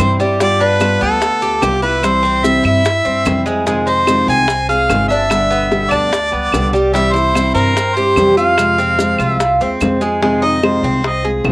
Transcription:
Already playing: cuban tres C4, harmonica C5
0.00 upright bass G2, nylon-string guitar C3 E3 G3 C4 E4
0.19 cuban tres G3, nylon-string guitar G3 C4 E4, high bongo, maracas
0.39 nylon-string guitar G3 B3 F4, cuban tres G3, harmonica D5, high bongo, maracas
0.60 cuban tres D4, harmonica B4, high bongo, maracas
0.80 nylon-string guitar G3 B3 F4, high bongo, claves, maracas
1.01 upright bass D2, cuban tres B3, harmonica A4, high bongo, maracas
1.21 muted nylon-string guitar stroke, high bongo, maracas
1.41 nylon-string guitar B3 F4, cuban tres G4, maracas
1.61 upright bass C2, nylon-string guitar G3 B3 F4, harmonica G4, high bongo, low bongo, claves, maracas
1.82 nylon-string guitar B3 F4, cuban tres E4, harmonica B4, high bongo, maracas
2.02 nylon-string guitar C3 E3 G3 C4 E4, harmonica C5, high bongo, claves, maracas
2.23 cuban tres C4, high bongo, maracas
2.43 nylon-string guitar C3 E3 G3 C4 E4, harmonica E5, high bongo, maracas
2.63 upright bass G2, cuban tres E4, harmonica E5, high bongo, claves, maracas
2.85 high bongo, maracas
3.05 upright bass G2, nylon-string guitar G3 C4 E4, cuban tres C4, maracas
3.25 upright bass F2, nylon-string guitar C3 E3 G3 C4 E4, high bongo, low bongo, claves, maracas
3.45 nylon-string guitar G3 C4 E4, cuban tres G#3, high bongo, maracas
3.66 nylon-string guitar C3 D#3 G#3 C4 F4, cuban tres G#3, high bongo, maracas
3.87 cuban tres D#4, harmonica C5, high bongo, maracas
4.07 nylon-string guitar C3 D#3 G#3 C4 F4, high bongo, claves, maracas
4.27 upright bass C2, cuban tres C4, harmonica G#5, high bongo, maracas
4.48 muted nylon-string guitar stroke, high bongo, maracas
4.69 nylon-string guitar G#3 C4 F4, cuban tres G#4, harmonica F5, maracas
4.89 upright bass G1, nylon-string guitar C3 D#3 G#3 C4 F4, high bongo, low bongo, claves, maracas
5.08 nylon-string guitar G#3 C4 F4, cuban tres D4, harmonica E5, high bongo, maracas
5.29 nylon-string guitar B2 D3 G3 B3 G4, high bongo, claves, maracas
5.51 cuban tres B3, high bongo, maracas
5.70 nylon-string guitar B2 D3 G3 B3 G4, high bongo, maracas
5.91 upright bass D2, cuban tres D4, harmonica D5, high bongo, claves, maracas
6.12 muted nylon-string guitar stroke, high bongo, maracas
6.31 upright bass C#2, nylon-string guitar G3 B3 G4, cuban tres B3, maracas
6.52 upright bass C2, nylon-string guitar B2 D3 G3 B3 G4, high bongo, low bongo, claves, maracas
6.73 cuban tres G3, nylon-string guitar G3 B3 G4, high bongo, maracas
6.92 nylon-string guitar C3 E3 G3 C4 E4, cuban tres G3, harmonica E5, high bongo, maracas
7.12 cuban tres E4, harmonica C5, high bongo, maracas
7.34 nylon-string guitar C3 E3 G3 C4 E4, high bongo, claves, maracas
7.54 upright bass G2, cuban tres C4, harmonica A#4, high bongo, maracas
7.76 muted nylon-string guitar stroke, high bongo, maracas
7.96 nylon-string guitar G3 C4 E4, cuban tres G4, harmonica C5, maracas
8.16 upright bass F2, nylon-string guitar C3 E3 G3 C4 E4, high bongo, low bongo, claves, maracas
8.37 nylon-string guitar G3 C4 E4, cuban tres F4, harmonica F5, high bongo, maracas
8.58 nylon-string guitar C3 F3 G#3 C4 F4, high bongo, claves, maracas
8.79 cuban tres C4, high bongo, maracas
8.98 nylon-string guitar C3 F3 G#3 C4 F4, high bongo, maracas
9.19 upright bass C2, cuban tres F4, high bongo, claves, maracas
9.29 harmonica E5
9.40 muted nylon-string guitar stroke, high bongo, maracas
9.60 upright bass D#2, nylon-string guitar G#3 C4 F4, cuban tres C4, maracas
9.80 upright bass F2, nylon-string guitar C3 F3 G#3 C4 F4, high bongo, low bongo, claves, maracas
10.01 cuban tres G#3, nylon-string guitar G#3 C4 F4, high bongo, maracas
10.21 nylon-string guitar C3 D#3 G#3 C4 F4, cuban tres G#3, high bongo
10.42 cuban tres D#4, harmonica D#5, high bongo
10.62 nylon-string guitar C3 D#3 G#3 C4 F4, harmonica C5, high bongo, claves
10.83 upright bass C2, cuban tres C4, high bongo
11.03 muted nylon-string guitar stroke, high bongo
11.07 harmonica D#5
11.23 nylon-string guitar G#3 C4 F4, cuban tres G#4
11.44 upright bass C2, nylon-string guitar C3 D#3 G#3 C4 F4, high bongo, low bongo, claves

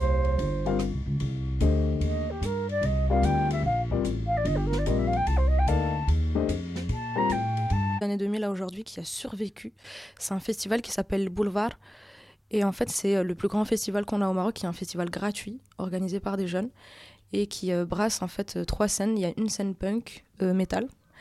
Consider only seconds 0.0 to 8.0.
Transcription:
Already playing: upright bass C2, bass clarinet D#2, flute C5
0.24 ride
0.38 upright bass G1, ride
0.66 grand piano G3 C4 F4 A#4 F5, ride
0.79 cross-stick, hi-hat pedal, ride
0.93 upright bass C2
1.06 upright bass C#2
1.20 upright bass C2, ride
1.60 upright bass D2, grand piano D3 A3 G4 C5 D#5, hi-hat pedal, ride
2.00 upright bass D#2, flute D#5, ride
2.30 flute G4
2.41 upright bass G2, flute A#4, hi-hat pedal, ride
2.69 flute D5, ride
2.81 upright bass C2, flute D#5, ride
3.09 grand piano G3 C4 F4 A#4 D5, flute F5
3.22 upright bass D2, flute G5, hi-hat pedal, ride
3.50 flute E5, ride
3.63 upright bass A#1, flute F5
3.91 grand piano G3 C4 F4 A#4 D5, kick
4.04 upright bass A1, hi-hat pedal, ride
4.26 flute F5
4.37 flute D5
4.45 upright bass G1, flute D#5, ride
4.56 flute G4
4.66 flute A#4
4.72 snare
4.78 flute D5
4.85 upright bass A#1, grand piano G3 C4 F4 A#4 D5, flute D#5, hi-hat pedal, ride
4.98 flute E5
5.07 flute F5
5.13 flute G5, ride
5.26 upright bass C2, flute A5, ride
5.37 flute C5
5.47 flute D#5
5.58 flute G5
5.66 upright bass D2, grand piano A#3 D#4 A4 D5 F5, flute A5, hi-hat pedal, ride
6.07 upright bass D#2, ride
6.35 grand piano A3 D4 G4 C5 D#5
6.48 upright bass F2, hi-hat pedal, ride
6.76 snare, ride
6.89 upright bass A#2, flute A5, ride
7.15 grand piano G3 C4 F4 A#4 C5, flute A#5
7.30 upright bass A2, flute G5, hi-hat pedal, ride
7.57 ride
7.70 upright bass G2, flute A5, ride

